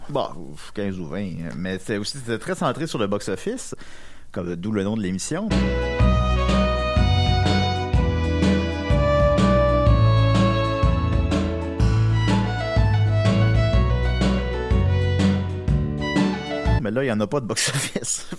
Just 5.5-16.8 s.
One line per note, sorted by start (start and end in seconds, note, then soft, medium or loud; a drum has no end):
5.50 5.88 B1 medium
5.50 5.81 E3 medium
5.50 5.82 G#3 medium
5.50 5.88 E4 medium
5.50 5.88 G#4 medium
5.50 5.98 B4 medium
5.50 6.00 B4 medium
5.50 5.88 C#5 medium
5.50 5.99 E5 medium
5.50 5.98 G#5 medium
5.50 5.99 E6 medium
5.50 snare loud
5.50 closed hi-hat medium
5.54 5.82 B3 medium
5.54 5.81 G#4 medium
5.81 6.01 G#3 soft
5.81 6.01 B3 medium
5.81 6.00 G#4 medium
5.81 closed hi-hat medium
5.86 6.01 E3 medium
5.99 6.84 B1 loud
5.99 6.30 B2 medium
5.99 6.30 F#3 medium
5.99 6.31 B3 medium
5.99 6.29 D#4 medium
5.99 6.28 F#4 medium
5.99 9.83 B4 medium
5.99 6.37 D#5 loud
5.99 7.92 D#5 medium
5.99 7.91 F#5 medium
5.99 7.91 D#6 medium
5.99 kick loud
5.99 closed hi-hat medium
6.29 6.47 B3 soft
6.29 6.48 D#4 soft
6.29 6.48 F#4 medium
6.29 closed hi-hat medium
6.37 6.49 C#5 medium
6.48 6.78 F#3 medium
6.48 6.78 B3 medium
6.48 6.84 D#4 medium
6.48 6.79 D#4 medium
6.48 6.85 F#4 medium
6.48 6.76 F#4 medium
6.48 6.85 B4 medium
6.48 6.99 D#5 loud
6.48 snare loud
6.48 closed hi-hat medium
6.77 6.95 B3 soft
6.77 6.96 D#4 medium
6.77 6.96 F#4 medium
6.77 closed hi-hat medium
6.96 7.81 F#1 medium
6.96 7.26 B2 medium
6.96 7.26 F#3 medium
6.96 7.26 B3 medium
6.96 7.27 D#4 medium
6.96 7.25 F#4 medium
6.96 7.43 F#5 loud
6.96 kick loud
6.96 closed hi-hat medium
7.26 7.45 B3 soft
7.26 7.46 D#4 soft
7.26 7.45 F#4 medium
7.26 kick medium
7.26 closed hi-hat medium
7.44 7.75 F#3 medium
7.44 7.76 B3 medium
7.44 7.81 D#4 medium
7.44 7.76 D#4 medium
7.44 7.81 F#4 medium
7.44 7.82 B4 medium
7.44 7.81 F#5 loud
7.44 snare loud
7.44 closed hi-hat medium
7.49 7.74 F#4 medium
7.75 7.95 B3 soft
7.75 7.94 D#4 medium
7.75 7.93 F#4 medium
7.75 closed hi-hat medium
7.93 8.78 E2 medium
7.93 8.23 E2 medium
7.93 8.24 B2 medium
7.93 8.24 E3 medium
7.93 8.24 G#3 medium
7.93 8.24 D4 medium
7.93 8.22 E4 medium
7.93 8.92 B4 loud
7.93 11.77 E5 medium
7.93 9.85 G#5 medium
7.93 9.85 D6 medium
7.93 kick loud
7.93 closed hi-hat medium
8.23 8.41 E3 soft
8.23 8.42 G#3 soft
8.23 8.43 D4 soft
8.23 8.42 E4 medium
8.23 closed hi-hat medium
8.42 8.72 E3 medium
8.42 8.72 G#3 medium
8.42 8.72 D4 medium
8.42 8.78 E4 medium
8.42 8.70 E4 medium
8.42 8.78 G#4 medium
8.42 8.79 B4 medium
8.42 snare loud
8.42 closed hi-hat medium
8.71 8.91 E3 medium
8.71 8.91 G#3 medium
8.71 8.91 D4 medium
8.71 8.90 E4 medium
8.71 closed hi-hat medium
8.90 9.31 C#2 medium
8.90 9.20 E2 medium
8.90 9.20 B2 medium
8.90 9.21 E3 medium
8.90 9.21 G#3 medium
8.90 9.21 D4 medium
8.90 9.20 E4 medium
8.90 9.37 D5 loud
8.90 kick loud
8.90 closed hi-hat medium
9.20 9.40 D4 soft
9.20 9.39 E4 medium
9.20 kick medium
9.20 closed hi-hat medium
9.24 9.39 E3 soft
9.24 9.40 G#3 soft
9.38 9.79 B1 medium
9.38 9.69 E3 medium
9.38 9.70 G#3 medium
9.38 9.75 E4 medium
9.38 9.75 G#4 medium
9.38 9.75 B4 medium
9.38 9.87 D5 medium
9.38 snare loud
9.38 closed hi-hat medium
9.42 9.70 D4 medium
9.42 9.68 E4 medium
9.68 9.88 D4 medium
9.68 9.87 E4 medium
9.68 closed hi-hat medium
9.72 9.87 E3 soft
9.72 9.88 G#3 medium
9.86 10.71 A1 medium
9.86 10.17 A2 medium
9.86 10.17 E3 medium
9.86 10.18 A3 medium
9.86 10.16 C#4 medium
9.86 10.15 E4 medium
9.86 11.31 C#5 loud
9.86 11.79 C#5 medium
9.86 11.79 A5 medium
9.86 11.79 E6 medium
9.86 kick loud
9.86 closed hi-hat medium
10.16 10.35 A3 soft
10.16 10.35 C#4 medium
10.16 10.35 E4 medium
10.16 closed hi-hat medium
10.34 10.65 E3 medium
10.34 10.65 A3 medium
10.34 10.64 C#4 medium
10.34 10.71 E4 medium
10.34 10.63 E4 medium
10.34 10.71 A4 medium
10.34 10.72 C#5 medium
10.34 snare loud
10.34 closed hi-hat medium
10.64 10.82 A3 medium
10.64 10.83 C#4 medium
10.64 10.83 E4 medium
10.64 closed hi-hat medium
10.82 11.68 E2 medium
10.82 11.13 A2 medium
10.82 11.13 E3 medium
10.82 11.13 A3 medium
10.82 11.12 C#4 medium
10.82 11.11 E4 loud
10.82 kick loud
10.82 closed hi-hat medium
11.12 11.31 A3 soft
11.12 11.32 C#4 medium
11.12 11.31 E4 medium
11.12 11.30 C#5 medium
11.12 kick medium
11.12 closed hi-hat medium
11.31 11.61 E3 medium
11.31 11.62 A3 medium
11.31 11.61 C#4 medium
11.31 11.68 E4 medium
11.31 11.60 E4 medium
11.31 11.68 A4 medium
11.31 11.68 C#5 loud
11.31 11.60 E5 medium
11.31 snare loud
11.31 closed hi-hat medium
11.61 11.79 A3 soft
11.61 11.80 C#4 medium
11.61 11.80 E4 medium
11.61 11.79 A5 medium
11.61 closed hi-hat medium
11.78 12.64 A1 medium
11.78 12.09 A2 medium
11.78 12.10 E3 medium
11.78 12.10 A3 medium
11.78 12.09 B3 medium
11.78 12.07 E4 medium
11.78 kick loud
11.78 crash medium
12.09 12.27 A3 soft
12.09 12.27 B3 soft
12.09 12.28 E4 soft
12.09 closed hi-hat medium
12.13 12.31 B5 medium
12.26 12.57 E3 medium
12.26 12.58 A3 medium
12.26 12.57 B3 medium
12.26 12.65 E4 medium
12.26 12.55 E4 medium
12.26 12.65 A4 medium
12.26 12.65 B4 medium
12.26 12.45 A5 medium
12.26 snare loud
12.26 closed hi-hat medium
12.46 12.61 F#5 medium
12.57 12.76 A3 soft
12.57 12.77 B3 soft
12.57 12.76 E4 soft
12.57 12.79 E5 medium
12.57 closed hi-hat medium
12.76 13.18 G#1 medium
12.76 13.07 A2 medium
12.76 13.07 E3 medium
12.76 13.07 A3 medium
12.76 13.06 B3 medium
12.76 13.04 E4 medium
12.76 12.95 A5 medium
12.76 kick loud
12.76 closed hi-hat medium
12.94 13.08 F#5 medium
13.05 13.24 A3 soft
13.05 13.26 B3 soft
13.05 13.25 E4 soft
13.05 13.27 E5 medium
13.05 closed hi-hat medium
13.25 13.66 A1 medium
13.25 13.55 E3 medium
13.25 13.56 A3 medium
13.25 13.55 B3 medium
13.25 13.62 E4 medium
13.25 13.53 E4 medium
13.25 13.62 A4 medium
13.25 13.63 B4 medium
13.25 13.42 C#5 medium
13.25 snare loud
13.25 closed hi-hat medium
13.41 13.55 F#5 medium
13.54 13.74 A3 soft
13.54 13.73 B3 soft
13.54 13.74 E4 medium
13.54 13.75 E5 medium
13.54 kick medium
13.54 closed hi-hat medium
13.73 14.59 B1 medium
13.73 14.04 B2 medium
13.73 14.04 F#3 medium
13.73 14.04 B3 medium
13.73 14.03 D#4 medium
13.73 14.01 F#4 medium
13.73 13.91 C#5 medium
13.73 kick loud
13.73 closed hi-hat medium
13.90 14.07 B4 medium
14.03 14.21 B3 soft
14.03 14.22 D#4 soft
14.03 14.22 F#4 soft
14.03 14.23 F#5 medium
14.03 closed hi-hat medium
14.21 14.52 F#3 medium
14.21 14.53 B3 medium
14.21 14.59 D#4 medium
14.21 14.51 D#4 medium
14.21 14.59 F#4 medium
14.21 14.49 F#4 medium
14.21 14.59 B4 medium
14.21 14.40 C#5 medium
14.21 snare loud
14.21 closed hi-hat medium
14.38 14.55 B4 medium
14.51 14.69 B3 soft
14.51 14.70 D#4 soft
14.51 14.70 F#4 soft
14.51 14.72 A4 medium
14.51 closed hi-hat medium
14.70 15.56 F#1 medium
14.70 15.00 B2 medium
14.70 15.01 F#3 medium
14.70 15.01 B3 medium
14.70 15.00 D#4 medium
14.70 14.99 F#4 medium
14.70 14.86 C#5 medium
14.70 kick loud
14.70 closed hi-hat medium
14.87 15.34 B4 medium
15.00 15.19 B3 soft
15.00 15.20 D#4 soft
15.00 15.19 F#4 soft
15.00 closed hi-hat medium
15.19 15.50 F#3 medium
15.19 15.50 B3 medium
15.19 15.56 D#4 medium
15.19 15.50 D#4 medium
15.19 15.57 F#4 medium
15.19 15.48 F#4 medium
15.19 15.57 B4 medium
15.19 snare loud
15.19 closed hi-hat medium
15.49 15.68 B3 soft
15.49 15.69 D#4 soft
15.49 15.68 F#4 medium
15.49 closed hi-hat medium
15.67 16.53 D2 medium
15.67 15.98 D3 medium
15.67 15.99 A3 medium
15.67 15.98 D4 medium
15.67 15.96 F#4 medium
15.67 kick loud
15.67 closed hi-hat medium
15.97 16.16 A3 soft
15.97 16.17 D4 soft
15.97 16.17 F#4 medium
15.97 16.19 B5 medium
15.97 closed hi-hat medium
16.16 16.47 D3 medium
16.16 16.47 A3 medium
16.16 16.53 D4 medium
16.16 16.47 D4 medium
16.16 16.54 F#4 medium
16.16 16.45 F#4 medium
16.16 16.54 A4 medium
16.16 16.35 A5 medium
16.16 snare loud
16.16 closed hi-hat medium
16.34 16.52 F#5 medium
16.46 16.64 A3 soft
16.46 16.65 D4 medium
16.46 16.65 F#4 medium
16.46 closed hi-hat medium
16.50 16.68 E5 medium
16.65 16.79 A1 medium
16.65 16.79 D3 medium
16.65 16.79 A3 medium
16.65 16.79 D4 medium
16.65 16.79 F#4 medium
16.65 16.79 A5 medium
16.65 kick loud
16.65 closed hi-hat medium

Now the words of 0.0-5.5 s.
Bon, ouf, 15 ou 20. Mais c'était aussi c'était très centré sur le box-office, comme d'où le nom de l'émission.